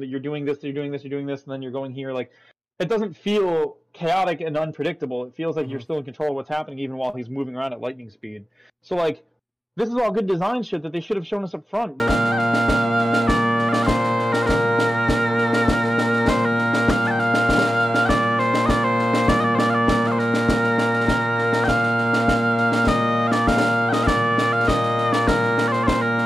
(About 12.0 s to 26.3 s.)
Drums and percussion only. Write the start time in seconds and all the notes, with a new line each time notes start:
12.09 concert bass drum, snare
12.24 snare
12.39 snare
12.54 snare
12.68 concert bass drum, snare
12.99 snare
13.13 snare
13.28 concert bass drum, snare
13.59 snare
13.73 snare
13.88 concert bass drum, snare
14.03 snare
14.19 snare
14.34 snare
14.49 concert bass drum, snare
14.79 snare
15.09 concert bass drum, snare
15.38 snare
15.53 snare
15.68 concert bass drum, snare
15.84 snare
15.98 snare
16.13 snare
16.28 concert bass drum, snare
16.58 snare
16.73 snare
16.88 concert bass drum, snare
17.04 snare
17.19 snare
17.34 snare
17.49 concert bass drum, snare
17.79 snare
17.94 snare
18.09 concert bass drum, snare
18.39 snare
18.54 snare
18.69 concert bass drum, snare
18.99 snare
19.14 snare
19.28 concert bass drum, snare
19.59 snare
19.88 concert bass drum, snare
20.04 snare
20.19 snare
20.34 snare
20.49 concert bass drum, snare
20.64 snare
20.78 snare
20.93 snare
21.08 concert bass drum, snare
21.38 snare
21.53 snare
21.68 concert bass drum, snare
21.83 snare
21.98 snare
22.13 snare
22.28 concert bass drum, snare
22.58 snare
22.72 snare
22.87 concert bass drum, snare
23.32 snare
23.47 concert bass drum, snare
23.93 snare
24.07 concert bass drum, snare
24.38 snare
24.68 concert bass drum, snare
24.83 snare
24.98 snare
25.13 snare
25.28 concert bass drum, snare
25.43 snare
25.58 snare
25.73 snare
25.88 concert bass drum, snare
26.18 snare